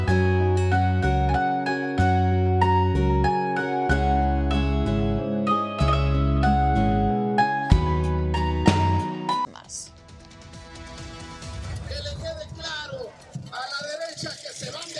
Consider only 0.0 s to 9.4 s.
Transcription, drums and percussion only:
7.71 kick loud
7.71 closed hi-hat medium
8.04 closed hi-hat medium
8.36 closed hi-hat medium
8.67 snare medium
8.67 closed hi-hat medium
8.99 closed hi-hat soft
9.31 closed hi-hat medium

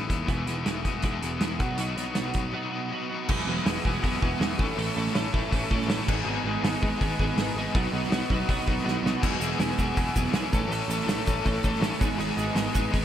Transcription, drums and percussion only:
0.10 kick medium
0.10 closed hi-hat medium
0.28 kick loud
0.28 closed hi-hat medium
0.47 snare soft
0.47 closed hi-hat medium
0.66 snare loud
0.66 closed hi-hat medium
0.85 kick medium
0.85 snare soft
0.85 closed hi-hat medium
1.02 kick loud
1.02 closed hi-hat medium
1.22 closed hi-hat medium
1.41 snare loud
1.41 closed hi-hat medium
1.60 kick loud
1.60 closed hi-hat medium
1.78 closed hi-hat medium
1.98 snare soft
1.98 closed hi-hat medium
2.15 snare loud
2.15 closed hi-hat medium
2.34 kick medium
2.34 closed hi-hat medium
3.29 kick loud
3.29 crash loud
3.57 snare soft
3.66 snare loud
3.66 open hi-hat medium
3.85 kick medium
4.04 kick medium
4.04 open hi-hat medium
4.22 kick medium
4.41 snare loud
4.41 open hi-hat medium
4.59 kick loud
4.79 open hi-hat medium
5.07 snare soft
5.15 snare loud
5.15 open hi-hat medium
5.34 kick medium
5.52 kick medium
5.52 open hi-hat medium
5.71 kick medium
5.81 snare soft
5.90 snare loud
5.90 open hi-hat medium
6.08 kick loud
6.08 crash loud
6.64 snare loud
6.64 open hi-hat medium
6.83 kick medium
7.01 kick medium
7.01 open hi-hat medium
7.19 kick medium
7.38 snare loud
7.38 open hi-hat medium
7.75 kick loud
7.75 open hi-hat medium
8.03 snare soft
8.12 snare loud
8.12 open hi-hat medium
8.30 kick medium
8.49 kick medium
8.49 open hi-hat medium
8.68 kick medium
8.78 snare soft
8.88 snare medium
9.06 snare loud
9.23 kick loud
9.23 crash loud
9.23 shaker medium
9.41 shaker loud
9.51 snare soft
9.60 snare loud
9.60 open hi-hat medium
9.60 shaker medium
9.79 kick medium
9.79 shaker loud
9.97 kick medium
9.97 open hi-hat medium
9.97 shaker medium
10.16 kick medium
10.16 shaker loud
10.25 snare soft
10.34 snare loud
10.34 open hi-hat medium
10.34 shaker medium
10.53 kick loud
10.53 shaker loud
10.72 open hi-hat medium
10.72 shaker medium
10.91 shaker loud
11.00 snare soft
11.09 snare loud
11.09 open hi-hat medium
11.09 shaker medium
11.27 kick medium
11.27 shaker loud
11.45 kick medium
11.45 open hi-hat medium
11.45 shaker medium
11.64 kick medium
11.64 shaker loud
11.74 snare soft
11.82 snare loud
11.82 open hi-hat medium
11.82 shaker medium
12.01 kick loud
12.01 shaker loud
12.19 open hi-hat medium
12.19 shaker medium
12.38 shaker loud
12.56 snare loud
12.56 open hi-hat medium
12.56 shaker medium
12.75 kick medium
12.75 shaker loud
12.94 kick medium
12.94 open hi-hat medium
12.94 shaker medium

